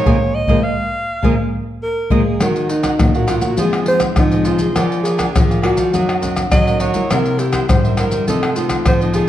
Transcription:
Already playing: C#5
0.06 A#2 F3 G#3 A#3 G#4 A#4 D#5, surdo
0.35 D#5
0.47 A#2 F3 G#3 A#3 G#4 A#4 D#5, surdo
0.64 F5
1.22 A#2 F3 G#3 A#3 G#4 A#4 D#5, surdo
1.83 A#4
2.10 A#2 F3 G#3 A#3 G#4 A#4 D#5, surdo
2.40 D#3 D#4 F#4 A#4 C#5 F#5, pandeiro, tamborim, maracas, surdo
2.56 pandeiro, maracas
2.69 D#4 A#4 C#5 F#5, pandeiro, maracas
2.82 A#3 C#4 D#4 F#4 A#4 C#5 F#5, pandeiro, tamborim, maracas, surdo
2.99 A#2, pandeiro, tamborim, maracas, surdo
3.14 F#4 A#4 C#5 F#5, pandeiro, maracas
3.27 A#3 C#4 D#4 F4 F#4 A#4 C#5 F#5, pandeiro, tamborim, maracas
3.41 A#2 A#4 C#5 F#5, pandeiro, maracas, surdo
3.46 F#4
3.57 F2 D#3 F3 G#3 C4 F4 G#4 C5 D#5, pandeiro, maracas, surdo
3.73 pandeiro, tamborim, maracas
3.86 D#3 G#3 C4 F4 G#4 C5 D#5, pandeiro
4.00 pandeiro, tamborim, maracas, surdo
4.16 C3 F3 D#4, pandeiro, tamborim, maracas, surdo
4.32 D#3 G#3 C4 G#4 C5 D#5, pandeiro, maracas
4.45 F4 G#4 C5 D#5, pandeiro, maracas
4.59 A#3 D4 G#4 C5 D#5, pandeiro, maracas, surdo
4.75 F3 G#4 A#4 D5 F5, pandeiro, tamborim, maracas, surdo
4.92 pandeiro, maracas
5.04 G#4 A#4 D5 F5, pandeiro, maracas
5.17 A#3 D4 G#4 A#4 D5 F5, pandeiro, tamborim, maracas, surdo
5.35 F3, pandeiro, tamborim, maracas, surdo
5.50 A#4 D5 F5, pandeiro, maracas
5.62 A#3 D4 F#4 G#4 A#4 D5 F5, pandeiro, tamborim
5.76 F3 A#4 D5 F5, pandeiro, maracas, surdo
5.93 F#2 D#3 F#3 A#3 C#4 F#4 A#4 D#5 F#5, pandeiro, maracas, surdo
6.09 pandeiro, tamborim, maracas
6.21 D#3 A#3 C#4 F#4 A#4 D#5 F#5, pandeiro, maracas, surdo
6.37 pandeiro, tamborim, maracas, surdo
6.52 C#3 F#3 D#5, pandeiro, tamborim, maracas, surdo
6.67 D#3 A#3 C#4 A#4 D#5 F#5, pandeiro, maracas
6.80 F#4 A#4 C#5 D#5 F#5, pandeiro, maracas
6.93 G3 A#3 E4 A#4 D#5 F#5, pandeiro, maracas, surdo
7.10 C3 E4 A#4 C5 E5, pandeiro, tamborim, maracas, surdo
7.26 pandeiro, maracas
7.39 E4 G4 A#4 C5 E5, pandeiro, maracas
7.52 G3 A#3 E4 A#4 C5 E5, pandeiro, tamborim, maracas, surdo
7.68 G2 G3 C5, pandeiro, tamborim, maracas, surdo
7.84 A#4 C5 E5, pandeiro, maracas
7.97 G3 A#3 E4 A#4 C5 E5, pandeiro, tamborim, maracas
8.11 G3 A#4 C5 E5, pandeiro, maracas, surdo
8.27 C3 F3 A3 D#4 F4 A4 C5 D#5, pandeiro, maracas, surdo
8.43 pandeiro, tamborim, maracas
8.56 F3 A3 D#4 F4 A4 C5 D#5, pandeiro, maracas
8.69 pandeiro, tamborim, maracas, surdo
8.86 C3 F3 C5, pandeiro, tamborim, maracas, surdo
9.01 F3 A3 D#4 A4 C5 D#5, pandeiro, maracas
9.14 F4 G#4 A4 C5 D#5, pandeiro, maracas

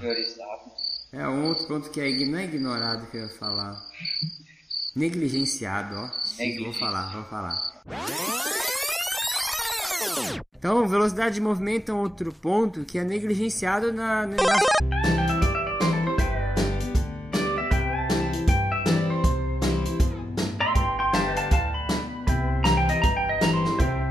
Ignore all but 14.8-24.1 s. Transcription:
Already playing: C2 C3 C5 E5 G5
14.92 A5
15.03 E3 G3 C4 E4, snare, closed hi-hat
15.18 G5
15.27 E5, closed hi-hat
15.42 G1 G2 D5, kick, closed hi-hat
15.55 E5
15.67 D5
15.80 E3 G3 C4 E4 C5, snare, closed hi-hat
15.93 A4
16.03 C4 E4 C5
16.18 G1 G2 B4 C5 E5 G5, kick, closed hi-hat
16.38 B4
16.45 D5
16.56 D3 G3 B3 G4, snare, closed hi-hat
16.80 B3 G4, closed hi-hat
16.95 D2 D3, kick, closed hi-hat
17.33 D3 G3 B3 G4 D5, snare, closed hi-hat
17.56 B3 G4 E5
17.71 C2 C3 B4 E5 G5, kick, closed hi-hat
17.91 C5
17.97 A5
18.10 E3 G3 C4 E4, snare, closed hi-hat
18.33 C4 E4, closed hi-hat
18.47 G2 G5, kick, closed hi-hat
18.72 E5
18.86 E3 G3 C4 E4 D5, snare, closed hi-hat
19.10 C5
19.24 C2 C3, kick, closed hi-hat
19.61 E3 G3 C4 E4, snare, closed hi-hat
19.85 C4 E4, closed hi-hat
20.00 G2 B2, kick, closed hi-hat
20.37 A2, snare, closed hi-hat
20.60 E5 C6
20.74 G1 G2 G5 C6, kick, closed hi-hat
20.99 G5 C6
21.13 D3 G3 B3 G4 C5 E5 F5 G5 A5, snare, closed hi-hat
21.34 B4 F5 A5, closed hi-hat
21.40 D5
21.51 D2 A2 F5 A5, kick, closed hi-hat
21.74 B5
21.89 B2, snare, closed hi-hat
22.27 C2 C3 B4 E5 G5, kick, closed hi-hat
22.47 C5
22.64 E3 G3 C4 E4 A#5, snare, closed hi-hat
22.77 G5
22.88 C4 E4 D#5, closed hi-hat
23.02 G1 G2 A#5, kick, closed hi-hat
23.17 G5
23.29 D#5
23.41 E3 G3 C4 E4 A#5, snare, closed hi-hat
23.54 C6
23.65 C4 E4, snare
23.79 C2 C3 E4 G4 C5 E5 G5, kick, closed hi-hat

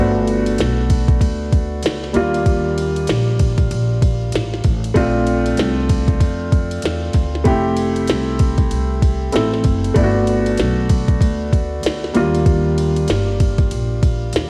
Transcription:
Already playing: G1 A3 B3 D4 F#4 C5
0.28 ride
0.46 ride
0.58 B1, snare, hi-hat pedal, ride
0.90 kick, ride
1.08 kick, ride
1.21 D2, kick, ride
1.53 kick, ride
1.83 C#2, snare, hi-hat pedal, ride
2.04 snare
2.13 D#2 G3 A#3 D4 F4, ride
2.34 ride
2.46 kick, ride
2.78 ride
2.96 ride
3.07 A#1, snare, hi-hat pedal, ride
3.39 kick, ride
3.58 kick, ride
3.71 A#1, ride
4.02 kick, ride
4.32 A1, snare, hi-hat pedal, ride
4.54 snare
4.64 A1, kick, ride
4.84 ride
4.94 A#1 A3 C4 D4 F4, kick, ride
5.27 ride
5.46 ride
5.57 C2, snare, hi-hat pedal, ride
5.89 kick, ride
6.08 kick, ride
6.20 F2, kick, ride
6.52 kick, ride
6.71 ride
6.82 E2, snare, hi-hat pedal, ride
7.13 D2, kick, ride
7.35 snare
7.44 F1 A3 C4 E4 G4, kick, ride
7.77 ride
7.96 ride
8.07 C2, snare, hi-hat pedal, ride
8.39 kick, ride
8.58 kick, ride
8.71 C2, ride
9.02 kick, ride
9.32 A1 A3 C4 E4 A4, snare, hi-hat pedal, ride
9.54 snare
9.64 F#1, kick, ride
9.84 ride
9.94 G1 A3 B3 D4 E4, kick, ride
10.03 F#4
10.27 ride
10.46 ride
10.58 B1, snare, hi-hat pedal, ride
10.90 kick, ride
11.08 kick, ride
11.21 D2, kick, ride
11.53 kick, ride
11.83 D2, snare, hi-hat pedal, ride
12.04 snare
12.14 D#2 G3 A#3 D4 F4, ride
12.35 ride
12.46 kick, ride
12.78 ride
12.96 ride
13.08 G1, snare, hi-hat pedal, ride
13.40 kick, ride
13.58 kick, ride
13.71 A#1, ride
14.03 kick, ride
14.33 D#2, snare, hi-hat pedal, ride

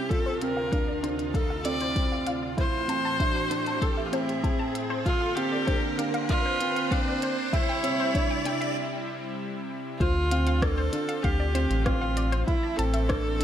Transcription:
Already playing: C3 G4, riser
0.09 D2 F4 A4 D5, kick, closed hi-hat
0.26 C5
0.42 C4 A#4, closed hi-hat
0.57 F5
0.72 D4 F5, kick, closed hi-hat
0.88 D5
1.03 D4 C5, closed hi-hat
1.19 closed hi-hat
1.33 A4 F5, kick, closed hi-hat
1.50 F5
1.65 C4 D5, closed hi-hat
1.81 C5, closed hi-hat
1.96 C4, kick, closed hi-hat
2.12 F5
2.27 F5, closed hi-hat
2.43 D5
2.57 A2 E3 C4 E4 C5, kick, closed hi-hat
2.88 C4 A5, closed hi-hat
3.05 A5
3.19 D4 E5, kick, closed hi-hat
3.36 C5
3.50 D4, closed hi-hat
3.66 A5, closed hi-hat
3.82 A4 A5, kick, closed hi-hat
3.97 E5
4.06 F4
4.12 C4 E4 C5, closed hi-hat
4.29 closed hi-hat
4.44 C4 A5, kick, closed hi-hat
4.59 A5
4.75 E5, closed hi-hat
4.90 C5
5.05 D3 A#3 F4, kick, closed hi-hat
5.21 F5
5.35 C4 G4 F5, closed hi-hat
5.52 D5
5.67 D4 C5, kick, closed hi-hat
5.98 D4 F5, closed hi-hat
6.14 F5, closed hi-hat
6.29 F4 D5, kick, closed hi-hat
6.46 C5
6.61 C4, closed hi-hat
6.76 F5, closed hi-hat
6.91 C4 D4 F5, kick, closed hi-hat
7.08 D5
7.22 C5, closed hi-hat
7.53 C3 G3 E4 G5, kick, closed hi-hat
7.69 G5
7.83 C4 E5, closed hi-hat
8.00 C5
8.14 D4, kick, closed hi-hat
8.31 G5
8.45 D4 G5, closed hi-hat
8.61 E5, closed hi-hat
9.99 D2 D3 C4 F4 C5, kick, closed hi-hat
10.31 C4 F5, closed hi-hat
10.47 F5, closed hi-hat
10.61 D4 A4 D5, kick, cross-stick, closed hi-hat
10.78 C5
10.93 D4, closed hi-hat
11.09 F5, closed hi-hat
11.23 D2 G4 F5, kick, closed hi-hat
11.40 D5
11.55 C4 C5, closed hi-hat
11.70 A1, closed hi-hat
11.85 C4 F4 F5, kick, cross-stick, closed hi-hat
12.01 F5
12.17 D5, closed hi-hat
12.32 C5, closed hi-hat
12.46 E3 A3 E4, kick, closed hi-hat
12.63 A5
12.77 A1 C4 A4 A5, closed hi-hat
12.94 E5, closed hi-hat
13.09 D4 C5, kick, cross-stick, closed hi-hat
13.40 D4

